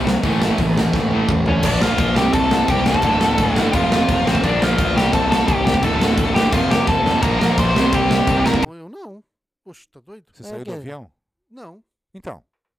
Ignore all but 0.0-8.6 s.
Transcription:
Already playing: C2
0.05 C3 G3, snare
0.23 A1 A2 E3 A3, kick, open hi-hat
0.40 A2 E3 A3, snare
0.58 A1 A2 E3, kick, open hi-hat
0.75 A2 E3, snare
0.92 A1 A2 E3, kick, snare
1.11 A2 E3 A3, high tom
1.28 A1 A2 E3, kick, mid tom
1.45 D2 A2 E3 C#4 C#5, floor tom
1.62 A#1 A#2 F3 A#3 D4, kick, crash
1.66 D5
1.80 A#1 F4 F5, snare
1.98 A#1, kick, crash
2.14 C2 C3 G3 C4 G4 G5, snare
2.33 C2 A4 A5, kick, crash
2.51 snare
2.68 C2 C3 G3 G4 G5, kick, crash
2.72 C4
2.86 C2 A4 A5, snare
2.94 kick
3.02 D1 D2 A2 D3, kick, crash
3.20 D1, snare
3.38 D1, kick, crash
3.52 D3 G5
3.56 G1 D2 A2, snare
3.73 F1 F2 C3 F3 F4 F5, kick, crash
3.92 snare
4.08 F1, kick, crash
4.25 A1 F2 C3 F3 C4 C5, snare
4.35 kick
4.42 A#1 A#2 F3 A#3 D4 D5, kick, crash
4.60 A#1 F4 F5, snare
4.78 D2, kick, crash
4.94 C2 C3 G3 C4 G4 G5, snare
5.13 C2 A4 A5, kick, crash
5.31 A4 A5, snare
5.46 C2 C3 G3 C4 G4 G5, kick, crash
5.65 C2 G4 G5, snare
5.74 kick
5.82 D1 D2 A2 D3 A4 A5, kick, crash
6.00 D1, snare
6.17 D1, kick, crash
6.34 G1 D2 A2 D3 G4 G5, snare
6.51 F1 F2 C3 F3 F4 F5, kick, crash
6.70 G4 G5, snare
6.87 F1 A4 A5, kick, snare
7.04 F1 F2 C3 F3, snare
7.22 A#1 A#2 F3 A#3 A#4 A#5, kick, crash
7.40 A#1 A#4 A#5, snare
7.57 A#1 C5 C6, kick, crash
7.74 C2 C3 G3 C4, snare
7.93 C2 G4 G5, kick, crash
8.11 snare
8.26 C2 C3 G3 C4, kick, crash
8.44 C2 A#4 A#5, snare
8.54 kick
8.61 D2

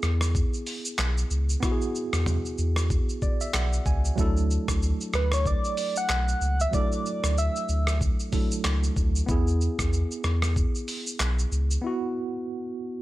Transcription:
Already playing: B3 E4 G#4
0.03 E2, cross-stick, shaker
0.21 cross-stick, shaker
0.35 kick, shaker
0.54 shaker
0.67 open hi-hat, shaker
0.85 shaker
0.98 B1, cross-stick, clap, shaker
1.18 shaker
1.31 C#2, shaker
1.49 shaker
1.60 B3 E4, kick, cross-stick, shaker
1.65 F#4
1.72 G#4
1.81 shaker
1.95 shaker
2.13 E2, cross-stick, shaker
2.26 mid tom, shaker
2.45 shaker
2.58 E2, shaker
2.76 cross-stick, shaker
2.90 kick, shaker
3.09 shaker
3.22 D5, kick, shaker
3.41 E5, shaker
3.54 B1 F#5, cross-stick, clap, shaker
3.73 shaker
3.86 C#2 G#5, kick, shaker
4.05 shaker
4.16 D2 F#3 A3 D4 E4, kick, shaker
4.21 A4
4.37 shaker
4.51 shaker
4.68 D2, kick, cross-stick, shaker
4.82 shaker
5.01 shaker
5.13 D2 B4, cross-stick, shaker
5.32 C#5, cross-stick, shaker
5.46 D5, kick, shaker
5.64 shaker
5.77 open hi-hat, shaker
5.96 F#5, shaker
6.09 B1, cross-stick, clap, shaker
6.28 shaker
6.41 C#2, shaker
6.60 E5, shaker
6.71 F#3 A3 D4 E4 D5, kick, shaker
6.76 A4
6.92 shaker
7.06 shaker
7.24 D2, cross-stick, shaker
7.38 E5, shaker
7.56 shaker
7.69 D2, shaker
7.87 cross-stick, shaker
8.01 kick, shaker
8.20 shaker
8.32 F#3 A3 D4 E4 A4, kick, open hi-hat, shaker
8.51 shaker
8.64 C#2, cross-stick, clap, shaker
8.84 shaker
8.96 D2, kick, shaker
9.15 shaker
9.26 E2 B3 E4, kick, shaker
9.31 G#4
9.47 shaker
9.61 shaker
9.79 E2, kick, cross-stick, shaker
9.93 shaker
10.11 shaker
10.24 E2, cross-stick, shaker
10.42 cross-stick, shaker
10.56 kick, shaker
10.75 shaker
10.88 open hi-hat, shaker
11.07 shaker
11.20 B1, cross-stick, clap, shaker
11.39 shaker
11.52 C#2, shaker
11.71 shaker
11.81 B3 E4
11.86 F#4

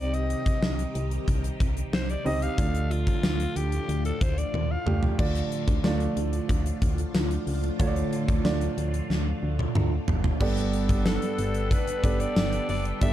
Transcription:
Already playing: C2 C3 D#3 G3 C4 D#4 G4 D5 D#5
0.14 D#5, closed hi-hat
0.30 closed hi-hat
0.46 kick, closed hi-hat
0.62 C2, snare
0.79 closed hi-hat
0.95 C2, closed hi-hat
1.11 closed hi-hat
1.28 C2, kick, closed hi-hat
1.44 closed hi-hat
1.60 C2, kick, closed hi-hat
1.77 closed hi-hat
1.93 C2 C5, snare
2.09 D5, closed hi-hat
2.25 C#2 C4 D#4 G4 D#5, open hi-hat
2.42 F5, closed hi-hat
2.58 D2 A2 D3 F3 A3 D4 F4 D5, kick, closed hi-hat
2.75 closed hi-hat
2.91 F4, closed hi-hat
3.07 kick, closed hi-hat
3.23 D2, snare, tambourine
3.40 closed hi-hat
3.56 D2 G4, closed hi-hat
3.72 closed hi-hat
3.89 D2, closed hi-hat
4.05 A4, closed hi-hat
4.21 D2 C5, kick, closed hi-hat
4.38 D5, closed hi-hat
4.54 D#2, high tom
4.71 F5
4.86 C#2 A3 D4 F4 G4, mid tom
5.03 floor tom
5.18 D2 A2 D3 F3 A3 D4 F4 D5, kick, crash
5.35 closed hi-hat
5.52 closed hi-hat
5.67 D2, kick, closed hi-hat
5.84 D2 A3 D4 F4 D5, snare, tambourine
6.00 closed hi-hat
6.16 D2, closed hi-hat
6.33 closed hi-hat
6.49 D2, kick, closed hi-hat
6.66 closed hi-hat
6.82 D2, kick, closed hi-hat
6.98 closed hi-hat
7.14 D2, snare, tambourine
7.31 closed hi-hat
7.47 C#2, open hi-hat
7.64 closed hi-hat
7.79 D2 D3 A3 D4 F4 C#5, kick, closed hi-hat
7.87 D5
7.96 closed hi-hat
8.13 closed hi-hat
8.28 D2, kick, closed hi-hat
8.44 D2 A3 D4 F4 D5, snare, tambourine
8.61 closed hi-hat
8.78 D2, closed hi-hat
8.94 closed hi-hat
9.10 D2, snare
9.43 D2
9.59 high tom
9.75 D2, mid tom
10.08 F#1, floor tom
10.24 floor tom
10.40 G1 G2 D3 G3 B3 D4 G4 A4 D5, kick, crash
10.57 closed hi-hat
10.73 closed hi-hat
10.89 kick, closed hi-hat
11.06 A4, snare, tambourine
11.22 closed hi-hat
11.38 G1, closed hi-hat
11.54 closed hi-hat
11.71 B4, kick, closed hi-hat
11.87 closed hi-hat
12.03 G1 B3 D4 G4 A4 D5, kick, closed hi-hat
12.20 D5, closed hi-hat
12.36 G1, snare, tambourine
12.53 closed hi-hat
12.69 F#1 D5, open hi-hat
12.85 closed hi-hat
13.01 G1 G2 B3 D4 G4 A4 D5 E5, kick, closed hi-hat

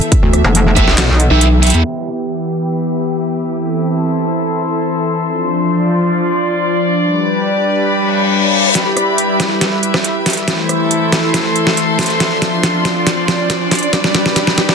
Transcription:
Already playing: E3 B3 A4 E5
0.01 closed hi-hat
0.12 kick, closed hi-hat
0.23 D2
0.33 cross-stick, closed hi-hat
0.44 F1, cross-stick
0.55 closed hi-hat
0.76 B3 G4 E5, kick, cross-stick, closed hi-hat
0.88 B1, snare
0.98 snare, clap, closed hi-hat
1.20 closed hi-hat
1.30 B1 B3 G4 E5
1.41 closed hi-hat
1.62 B3 G4 E5, open hi-hat
1.67 closed hi-hat
1.70 E2, closed hi-hat
1.84 E3 B3 G4
2.08 E5
2.62 B5
3.57 C4 E4 A4
3.96 A4
4.02 C6
5.30 F3 D4 C5
5.77 F4 D5
7.02 G3 B4
7.26 G4
7.80 B5
7.89 reverse cymbal
8.75 G3 E4 B4, snare, closed hi-hat, riser
8.97 cross-stick, closed hi-hat
9.05 E5
9.18 closed hi-hat
9.40 cross-stick, snare, closed hi-hat
9.61 snare, closed hi-hat
9.83 closed hi-hat
9.94 cross-stick, snare
10.04 closed hi-hat
10.26 snare, closed hi-hat, open hi-hat
10.33 closed hi-hat
10.37 closed hi-hat
10.48 E3 A3 E4 C5, snare, closed hi-hat
10.69 cross-stick, closed hi-hat
10.80 A4
10.91 closed hi-hat
11.12 cross-stick, snare, closed hi-hat
11.25 C6
11.34 snare, closed hi-hat
11.56 closed hi-hat
11.67 snare
11.77 closed hi-hat
11.99 snare, closed hi-hat, open hi-hat
12.06 closed hi-hat
12.10 closed hi-hat
12.20 F3 D4, snare, closed hi-hat
12.38 F4, snare, closed hi-hat
12.63 snare, closed hi-hat
12.85 snare, closed hi-hat
12.98 D5
13.07 snare, closed hi-hat
13.28 snare, closed hi-hat
13.50 snare, closed hi-hat
13.71 snare, closed hi-hat, open hi-hat
13.79 closed hi-hat
13.83 closed hi-hat
13.93 G3 B4, snare, closed hi-hat
14.04 snare
14.14 G4, snare, closed hi-hat
14.26 snare
14.34 B5, snare, closed hi-hat
14.47 snare
14.58 snare, closed hi-hat
14.69 snare

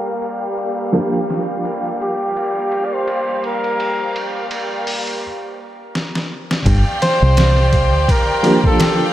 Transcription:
Already playing: F3 G3 A#3 D4 G4 A#4 F5
0.22 ride
0.58 ride
0.92 F3 A#3 D4 G4, ride
1.29 snare, ride
1.65 ride
2.01 G4, ride
2.37 ride
2.72 ride
2.85 D5
2.93 C5
3.08 ride
3.44 A#4, ride
3.64 ride
3.80 ride
4.16 ride
4.51 ride
4.87 open hi-hat
5.07 ride
5.95 snare
6.15 snare
6.51 snare
6.65 G1 G4 D5 F5 G5, kick, ride
7.02 C5, snare, ride
7.22 C2
7.37 snare, ride
7.73 kick, ride
7.94 D2
8.09 A#4, kick, ride
8.43 F3 A#3 D4 G4, ride
8.64 A4, kick
8.80 snare, ride

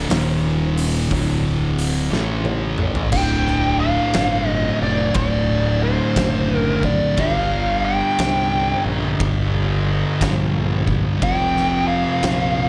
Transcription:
0.09 D#1 D#2 A#2 D#3, snare, open hi-hat
0.78 open hi-hat
1.10 D1 D2 A2 D3, kick, open hi-hat
1.78 open hi-hat
2.11 A1 A2 E3 A3, snare
2.45 high tom
2.78 mid tom
2.95 floor tom
3.11 D1 D2 A2 D3 G5, kick, crash
3.47 snare
3.80 F5
4.14 G1, snare, ride bell
4.48 D#5
4.81 F1 D5
5.14 D1 D5, kick, ride bell
5.83 C5
6.16 F#1, kick, snare, ride bell
6.56 A#4
6.83 D5, kick
7.17 G1 G2 D3 G3 F5, kick, ride bell
7.85 G5
8.19 C2, snare, ride bell
8.85 A#1
9.20 G1, kick, ride bell
10.21 A#1, kick, snare, ride bell
10.87 kick
11.20 F1 F2 C3 F3 G5, kick, ride bell
11.57 snare
11.88 F5
12.23 A#1, snare, ride bell

